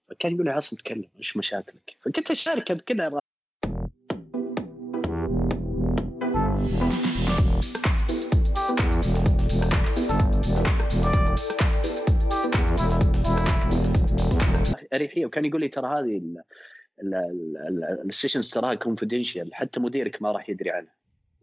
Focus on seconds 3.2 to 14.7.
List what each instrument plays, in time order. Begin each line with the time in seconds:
3.63 fm bass E1, ambient pad B3 E4 G4, kick
4.10 kick
4.34 synth stab B3 E4 G4 B4
4.57 kick
4.93 synth stab B3 E4 G4 B4
5.04 fm bass E2, kick
5.27 fm bass E1
5.51 kick
5.74 fm bass E1
5.98 kick
6.21 synth stab B3 E4 G4 B4
6.34 fm bass G1, muted trumpet A4
6.45 reverse cymbal
6.68 fm bass E1
6.81 synth stab B3 E4 G4 B4
6.91 snare
7.05 snare
7.15 fm bass E1
7.28 muted trumpet D5, snare
7.38 fm bass E1, ambient pad E4, kick, closed hi-hat, crash, tambourine, maracas
7.51 ambient pad A4, closed hi-hat, maracas
7.61 ambient pad G5, open hi-hat, tambourine, maracas
7.74 cross-stick, closed hi-hat, maracas
7.85 ambient pad D5, kick, snare, clap, closed hi-hat, tambourine, maracas
7.98 closed hi-hat, maracas
8.09 synth stab B3 E4 G4 B4, open hi-hat, tambourine, maracas
8.22 closed hi-hat, maracas
8.32 kick, closed hi-hat, tambourine, maracas
8.45 closed hi-hat, maracas
8.56 muted trumpet G4, open hi-hat, tambourine, maracas
8.68 synth stab B3 E4 G4 B4, closed hi-hat, maracas
8.79 fm bass E2, kick, snare, clap, closed hi-hat, tambourine, maracas
8.92 closed hi-hat, maracas
9.02 fm bass E1, open hi-hat, tambourine, maracas
9.15 snare, closed hi-hat, maracas
9.26 kick, closed hi-hat, tambourine, maracas
9.39 snare, closed hi-hat, maracas
9.49 fm bass E1, open hi-hat, tambourine, maracas
9.62 cross-stick, closed hi-hat, open hi-hat, maracas
9.72 kick, snare, clap, closed hi-hat, tambourine, maracas
9.85 clap, closed hi-hat, maracas
9.96 synth stab B3 E4 G4 B4, open hi-hat, tambourine, maracas
10.09 fm bass G1, muted trumpet A4, snare, closed hi-hat, maracas
10.19 kick, closed hi-hat, tambourine, maracas
10.32 closed hi-hat, maracas
10.43 fm bass E1, open hi-hat, tambourine, maracas
10.55 synth stab B3 E4 G4 B4, snare, closed hi-hat, maracas
10.66 kick, snare, clap, closed hi-hat, open hi-hat, maracas
10.79 cross-stick, closed hi-hat, maracas
10.90 fm bass E1, open hi-hat, tambourine, maracas
11.03 muted trumpet D5, snare, closed hi-hat, maracas
11.13 kick, closed hi-hat, tambourine, maracas
11.26 closed hi-hat, maracas
11.37 open hi-hat, tambourine, maracas
11.50 cross-stick, closed hi-hat, maracas
11.60 kick, snare, clap, closed hi-hat, tambourine, maracas
11.73 closed hi-hat, maracas
11.84 synth stab B3 E4 G4 B4, open hi-hat, tambourine, maracas
11.97 closed hi-hat, maracas
12.07 kick, closed hi-hat, tambourine, maracas
12.20 closed hi-hat, maracas
12.31 muted trumpet G4, open hi-hat, tambourine, maracas
12.43 synth stab B3 E4 G4 B4, closed hi-hat, maracas
12.54 fm bass E2, kick, snare, clap, closed hi-hat, tambourine, maracas
12.66 closed hi-hat, maracas
12.77 fm bass E1, muted trumpet E4, open hi-hat, tambourine, maracas
12.90 muted trumpet E4, snare, closed hi-hat, maracas
13.01 kick, closed hi-hat, tambourine, maracas
13.14 snare, closed hi-hat, maracas
13.24 fm bass E1, muted trumpet E4, open hi-hat, tambourine, maracas
13.37 cross-stick, closed hi-hat, open hi-hat, maracas
13.47 kick, snare, clap, tambourine, maracas
13.60 fm bass E1, clap, closed hi-hat, maracas
13.71 synth stab B3 E4 G4 B4, open hi-hat, tambourine, maracas
13.84 snare, closed hi-hat, maracas
13.95 kick, closed hi-hat, tambourine, maracas
14.08 fm bass E1, closed hi-hat, maracas
14.18 open hi-hat, tambourine, maracas
14.31 fm bass E2, synth stab B3 E4 G4 B4, kick, snare, closed hi-hat, maracas
14.41 fm bass E1, kick, snare, clap, closed hi-hat, open hi-hat, maracas
14.54 cross-stick, closed hi-hat, maracas
14.65 fm bass E1, open hi-hat, tambourine, maracas